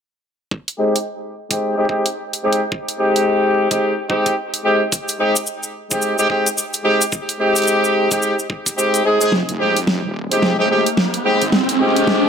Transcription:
0.51 kick
0.68 closed hi-hat
0.79 G#3 C4 D#4 G4
0.96 closed hi-hat
1.51 G#3 C4 D#4 G4, kick, closed hi-hat
1.78 G#3 C4 D#4 G4
1.89 G#3 C4 D#4 G4, kick
2.06 closed hi-hat
2.33 closed hi-hat
2.44 G#3 C4 D#4 G4
2.53 closed hi-hat
2.72 kick
2.88 closed hi-hat
2.99 G#3 C4 D#4 G4
3.16 closed hi-hat
3.71 G#3 C4 D#4 G4, kick, closed hi-hat
4.09 G#3 C4 D#4 G4, kick
4.26 kick, closed hi-hat
4.54 closed hi-hat
4.64 G#3 C4 D#4 G4
4.92 kick, closed hi-hat, cabasa
5.08 closed hi-hat, cabasa
5.19 G#3 C4 D#4 G4
5.36 closed hi-hat, cabasa
5.47 cabasa
5.63 cabasa
5.91 G#3 C4 D#4 G4, kick, closed hi-hat, cabasa
6.02 cabasa
6.18 G#3 C4 D#4 G4, cabasa
6.29 G#3 C4 D#4 G4, kick
6.46 closed hi-hat, cabasa
6.58 cabasa
6.74 closed hi-hat, cabasa
6.84 G#3 C4 D#4 G4
7.01 closed hi-hat, cabasa
7.12 kick, cabasa
7.29 closed hi-hat, cabasa
7.40 G#3 C4 D#4 G4
7.56 closed hi-hat, cabasa
7.58 closed hi-hat
7.62 closed hi-hat
7.64 closed hi-hat, cabasa
7.84 cabasa
8.11 G#3 C4 D#4 G4, kick, closed hi-hat, cabasa
8.22 cabasa
8.39 cabasa
8.50 kick
8.66 kick, closed hi-hat, cabasa
8.77 G#3 C4 D#4 G4, cabasa
8.94 closed hi-hat, cabasa
9.04 G#3 C4 D#4 G#4
9.21 G#3 C4 D#4 G#4, closed hi-hat, cabasa
9.32 F1, snare, riser
9.49 F1, closed hi-hat
9.60 G#3 C4 D#4 G4
9.77 closed hi-hat
9.87 snare
10.04 D#1
10.31 G#3 C4 D#4 G4, closed hi-hat
10.42 F1, snare
10.59 D#1 G#3 C4 D#4 G4
10.70 G#3 C4 D#4 G4
10.86 closed hi-hat
10.97 snare
11.14 closed hi-hat
11.25 G#3 C4 D#4 G4
11.41 G#1, closed hi-hat
11.52 F1, snare
11.69 F1, closed hi-hat
11.80 G#3 C4 D#4 G4
11.96 closed hi-hat
12.07 snare
12.24 D#1

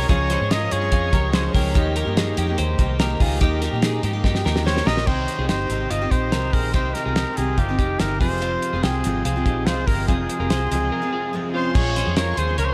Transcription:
0.09 C#2 C#3 F3 G#3 C#4 F4 G#4 C#5 C#6, kick, closed hi-hat
0.30 G#4 C5, snare, closed hi-hat
0.40 G#2 G#3 C#4 G#4
0.51 F4 A#4 D#5 D#6, snare, closed hi-hat
0.71 G2 F4 G#4 C#5 C#6, closed hi-hat
0.81 G#3 C#4 G#4
0.92 F2 F4 G#4, kick, closed hi-hat
1.12 C#2 F3 G#3 C#4 G4 G#4 A#4, kick, closed hi-hat
1.33 F3 G#3 C#4 G#4 C5, snare, closed hi-hat
1.53 C#2 F3 G#3 C#4 G4 G#4 A#4, kick, open hi-hat
1.74 D#2 D#3 A#3 D#4 G4, kick, closed hi-hat
1.96 G4 A#4, closed hi-hat
2.05 G2 A#3 D#4 G4
2.17 D#4 G#4, snare, closed hi-hat
2.37 F2 D#4 G4, closed hi-hat
2.47 A#3 D#4 G4
2.58 D#2 G4 C5, closed hi-hat
2.78 C2 D#3 A#3 D#4 G4, kick, closed hi-hat
2.99 D#3 A#3 D#4 G4 A#4, snare, closed hi-hat
3.20 C#2 D#3 A#3 D#4 F4 G4 G#4, kick, open hi-hat
3.41 D#2 D#3 A#3 D#4 G4, kick, closed hi-hat
3.62 G4 A#4, snare, closed hi-hat
3.72 A#2 A#3 D#4 G4
3.82 D#4 G#4, snare, closed hi-hat
4.03 G#2 D#4 G4, closed hi-hat
4.13 A#3 D#4 G4
4.24 G2 D#4 G4, kick, snare
4.35 snare
4.44 D#2 D#3 A#3 D#4 G4 A#4, snare
4.56 snare
4.65 D#3 A#3 D#4 G4 C5 C#5, snare
4.77 snare
4.86 A#1 D#3 A#3 D#4 G4 A#4 D#5, snare
4.97 snare
5.07 C2 C3 D#3 C4 D#4 G4 C5, kick, crash
5.28 closed hi-hat
5.38 C2 C4 D#4 F4 G4 G#4
5.49 G1 D#4 G4 C5, snare, closed hi-hat
5.70 G#1 C3 D#3 C4 D#4 G4, closed hi-hat
5.90 G1 C4 F4 D#5, closed hi-hat
6.01 C3 D#3 C4 D#4 G4
6.11 A#1 D#4 G4 C5, kick, closed hi-hat
6.32 C2 C3 D#3 C4 D#4 G4 A#4, snare, closed hi-hat
6.53 A#1 G#4 A#4 C5, kick, open hi-hat
6.74 C2 C3 D#3 C4 D#4 G4 C5, kick, closed hi-hat
6.94 A#4, snare, closed hi-hat
7.05 C2 C4 D#4 F4 G4 G#4
7.16 D#4 G4, snare, closed hi-hat
7.37 C2 C3 D#3 C4 D#4 G4 G#4, closed hi-hat
7.58 G1 C4 F4 G4, kick, closed hi-hat
7.68 C3 D#3 C4 D#4 G4
7.79 F1 D#4 G4, kick, closed hi-hat
7.99 G1 C3 D#3 C4 D#4 G4 A#4, snare, closed hi-hat
8.20 F1 F2 C3 F3 G#3 C4 F4 G#4 C5, kick, open hi-hat
8.42 C4 F4, closed hi-hat
8.62 closed hi-hat
8.73 F1 F3 G#3 C4 F4 G#4
8.83 C2 C4 G#4 G5, snare, closed hi-hat
9.04 G#1 F2 C3 F3 G#3 C4 F4, closed hi-hat
9.24 C2 C4 F4 G#4, closed hi-hat
9.36 F2 C3 F3 G#3 C4 F4
9.46 A#1 D#4 G4, kick, closed hi-hat
9.66 C2 F2 C3 F3 G#3 C4 F4 G#4 C5, snare, closed hi-hat
9.87 G1 G4 A#4, kick, open hi-hat
10.08 F1 F2 C3 F3 G#3 C4 F4 G#4, kick, closed hi-hat
10.29 closed hi-hat
10.39 F1 F3 G#3 C4 F4 G4 A#4
10.50 C2 G#4 C5, snare, closed hi-hat
10.71 C#2 F2 C3 F3 G#3 C4 F4, closed hi-hat
10.92 F4 A#4
11.02 F2 C3 F3 G#3 C4 F4
11.13 F4 G#4
11.33 F2 C3 F3 G#3 C4 F4
11.54 C#4 F4 C5 C6
11.74 A#1 A#2 F3 G#3 C#4 F4 G#4 C#5 C#6, kick, crash
11.96 G#4 C5, snare, hi-hat pedal, open hi-hat
12.06 F2 G#3 C#4 G#4
12.17 F4 A#4 C#5 C#6, snare, hi-hat pedal, open hi-hat
12.37 D#2 F4 G#4 C5 C6, hi-hat pedal, open hi-hat
12.47 G#3 C#4 G#4
12.58 C#2 A#4 C#5 A#5, hi-hat pedal, open hi-hat
12.65 C5 C6

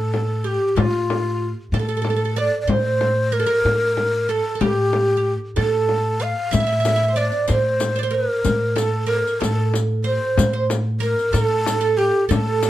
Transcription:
Already playing: A2 A4
0.14 frame drum
0.44 G4
0.69 G4
0.76 A2 F4, frame drum
1.10 frame drum
1.72 A2 A4, frame drum
1.79 A4
1.89 A4
1.97 A4
2.02 A4, frame drum
2.10 A4
2.16 A4
2.25 A4
2.36 D5
2.61 D5
2.67 A2 C5, frame drum
3.01 frame drum
3.32 A#4
3.40 A4
3.46 A#4
3.65 A2, frame drum
3.97 frame drum
4.29 A4
4.55 A4
4.61 A2 G4, frame drum
4.93 frame drum
5.17 G4
5.56 A2 A4, frame drum
5.89 frame drum
6.20 F5
6.51 A2 E5, riq, frame drum
6.60 E5
6.67 E5
6.73 E5
6.80 E5
6.85 E5, riq, frame drum
6.96 E5
7.03 E5
7.08 C5
7.16 D5, riq
7.32 riq
7.48 A2 C5, riq, frame drum
7.80 riq, frame drum
7.96 C5 D5
8.03 C5
8.11 A#4
8.15 A#4
8.44 A2, riq, frame drum
8.76 A4, riq, frame drum
9.07 A#4
9.11 riq
9.27 riq
9.41 A2 A4, riq, frame drum
9.74 riq, frame drum
10.04 C5
10.37 A2, riq, frame drum
10.53 C5
10.70 riq, frame drum
11.00 A#4, riq
11.19 riq
11.33 A2 A4 A#4, riq, frame drum
11.44 A4
11.66 riq, frame drum
11.81 A4
11.97 G4
12.29 A2 A4, riq, frame drum
12.63 riq, frame drum

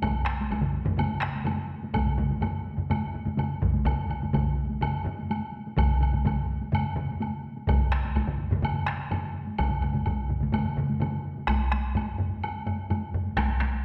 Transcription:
0.02 taiko, taiko low-mid, taiko mid, taiko high, high woodblock
0.26 taiko rim, high woodblock
0.41 taiko high
0.51 taiko, taiko high, high woodblock
0.61 taiko low-mid, taiko mid
0.85 taiko low-mid, taiko mid, taiko high
0.97 taiko low-mid, taiko mid, taiko high, high woodblock
1.21 taiko rim
1.36 taiko high
1.45 taiko low-mid, taiko mid, taiko high, high woodblock
1.83 taiko high
1.94 taiko, taiko low-mid, taiko mid, taiko high, high woodblock
2.06 taiko low-mid, taiko mid
2.17 taiko low-mid, taiko mid, taiko high
2.31 taiko high
2.41 taiko low-mid, taiko mid, taiko high, high woodblock
2.77 taiko low-mid, taiko mid
2.90 taiko low-mid, taiko mid, taiko high, high woodblock
3.14 taiko low-mid, taiko mid
3.25 taiko low-mid, taiko mid, taiko high
3.37 taiko low-mid, taiko mid, taiko high, high woodblock
3.62 taiko, taiko low-mid, taiko mid
3.74 taiko high
3.85 taiko, taiko low-mid, taiko mid, taiko high, high woodblock
4.10 taiko low-mid, taiko mid, high woodblock
4.22 taiko low-mid, taiko mid, taiko high
4.33 taiko, taiko low-mid, taiko mid, taiko high, high woodblock
4.71 taiko high
4.81 taiko low-mid, taiko mid, taiko high, high woodblock
5.04 taiko low-mid, taiko mid
5.19 taiko high
5.31 taiko high, high woodblock
5.67 taiko high
5.77 taiko, taiko low-mid, taiko mid, taiko high, high woodblock
6.01 taiko low-mid, taiko mid, high woodblock
6.13 taiko low-mid, taiko mid, taiko high
6.25 taiko, taiko low-mid, taiko mid, taiko high, high woodblock
6.62 taiko high
6.72 taiko low-mid, taiko mid, taiko high, high woodblock
6.96 taiko low-mid, taiko mid
7.10 taiko high
7.20 taiko high, high woodblock
7.57 taiko high
7.67 taiko, taiko low-mid, taiko mid, taiko high, high woodblock
7.92 taiko rim, high woodblock
8.05 taiko high
8.16 taiko, taiko high, high woodblock
8.27 taiko low-mid, taiko mid
8.51 taiko low-mid, taiko mid, taiko high
8.62 taiko low-mid, taiko mid, taiko high, high woodblock
8.87 taiko rim
9.00 taiko high
9.11 taiko low-mid, taiko mid, taiko high, high woodblock
9.47 taiko high
9.58 taiko, taiko low-mid, taiko mid, taiko high, high woodblock
9.70 taiko low-mid, taiko mid
9.82 taiko low-mid, taiko mid, taiko high, high woodblock
9.93 taiko low-mid, taiko mid, taiko high
10.06 taiko, taiko low-mid, taiko mid, taiko high, high woodblock
10.30 taiko low-mid, taiko mid
10.41 taiko low-mid, taiko mid, taiko high
10.52 taiko low-mid, taiko mid, taiko high, high woodblock
10.64 taiko low-mid, taiko mid
10.77 taiko low-mid, taiko mid
10.90 taiko high
11.01 taiko low-mid, taiko mid, taiko high, high woodblock
11.38 taiko high
11.48 taiko rim, taiko, taiko high, high woodblock
11.61 taiko high
11.72 taiko rim, taiko high
11.85 taiko high
11.95 taiko low-mid, taiko high, high woodblock
12.08 taiko high
12.18 taiko low-mid, taiko high
12.44 taiko high, high woodblock
12.56 taiko high
12.66 taiko low-mid, taiko high, high woodblock
12.78 taiko high
12.90 taiko low-mid, taiko high, high woodblock
13.02 taiko high
13.14 taiko low-mid
13.26 taiko high
13.37 taiko rim, taiko, taiko high, high woodblock
13.50 taiko high
13.60 taiko rim, taiko high
13.73 taiko high

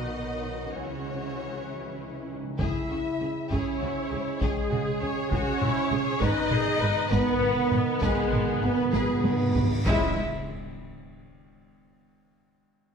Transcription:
Already playing: B1 B2 D#3 F#3 B3 D#4 F#4 B4 D#5
0.74 C#2 C#3 E3 G#3 C#4 E4 G#4 C#5
0.83 C#3
0.90 C#3
1.06 C#3
1.13 C#3
1.21 C#3
1.28 C#3
1.43 C#3
1.59 C#3
1.66 C#3 E4 F#4
1.74 C#3
1.82 C#3
1.89 C#3
1.97 C#3 E4
2.05 C#3
2.13 C#3
2.21 C#3
2.28 C#3 D#4
2.36 C#3
2.43 C#3
2.50 C#3
2.59 C#2 C#3 G#3 E4 G#4 E5, taiko
2.90 C#2 C#3 F#4
3.20 C#2 C#3 G#4
3.51 C#2 C#3 C#4 E4 G#4 C#5, taiko
3.80 C#2 C#3 F#4
4.10 C#2 C#3 G#4
4.41 C#2 C#3 G#3 G#4, taiko
4.70 C#2 C#3 F#4, taiko mid
5.01 C#2 C#3 C#4 G#4 C#5
5.31 C#2 C#3 C#4 F#4 G#4 C#5, taiko
5.61 C#2 C#3 E4 F#4, taiko mid
5.91 C#2 C#3 G#4, taiko mid
6.20 G#1 G#2 D#3 B3 D#4 B4 D#5, taiko
6.43 G#2
6.51 G#1 G#2 G#4 A#4, taiko mid
6.59 G#2
6.66 G#2
6.74 G#2
6.80 G#1 G#2 B4
6.89 G#2
6.96 G#2
7.04 G#2
7.11 G#1 G#2 B3 B4, taiko
7.27 G#2
7.33 G#2
7.40 G#1 G#2 A#4, taiko mid
7.48 G#2
7.56 G#2
7.64 G#2
7.71 G#1 G#2 B4, taiko mid
7.79 G#2
7.86 G#2
7.94 G#2
8.01 G#1 G#2 G#3 G#4 B4, taiko, cymbal swell
8.08 G#2
8.16 G#2
8.23 G#2
8.31 G#1 G#2 A#4, taiko mid
8.39 G#2
8.46 G#2
8.54 G#2
8.62 G#1 G#2 B3 B4
8.69 G#2
8.76 G#2
8.85 G#2
8.92 G#1 G#2 B3 G#4 B4, taiko high
8.98 G#2
9.06 G#2
9.14 G#2
9.21 G#1 G#2 A#4, taiko high
9.26 G#2
9.36 G#2
9.44 G#2
9.51 G#2, taiko low
9.55 G#1 G#2 B4
9.59 G#2
9.67 G#2
9.75 G#2
9.86 C#2 C#3 G#3 E4 E5, taiko, impact

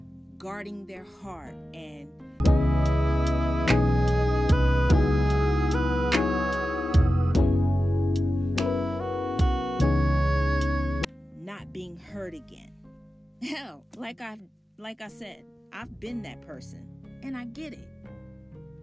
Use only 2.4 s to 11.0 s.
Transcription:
Already playing: D#6
2.44 C#2 E3 B3 C#4 E4 G#4 B4 D#5, kick, closed hi-hat
2.86 closed hi-hat
3.27 closed hi-hat
3.66 B1 E3 B3 C#4 D#4 G#4, clap, closed hi-hat
3.70 G#4
4.08 closed hi-hat
4.49 C2 B4, kick, closed hi-hat
4.89 C#2 F#3 B3 D#4 E4 B4 F#5 E6, kick, closed hi-hat
4.93 G#4
5.30 closed hi-hat
5.71 B4, closed hi-hat
6.12 F#3 B3 D#4 E4 G#4 C#5, clap, closed hi-hat
6.52 closed hi-hat
6.94 F1, kick, closed hi-hat
7.34 F#1 F#3 A#3 C#4 E4 G#4, kick, closed hi-hat
7.41 B3
8.16 closed hi-hat
8.55 F#3 B3 C#4 E4, finger snap, closed hi-hat
8.60 E4 A#4
8.66 B4
9.01 F#4
9.39 C2 F#4, kick, closed hi-hat
9.79 C#2 E3 B3 C#4 D#4 C#5, closed hi-hat
9.83 G#4
10.61 closed hi-hat
11.01 E3

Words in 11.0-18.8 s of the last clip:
not being hurt again. Hell, like I like I said, I've been that person and I get it.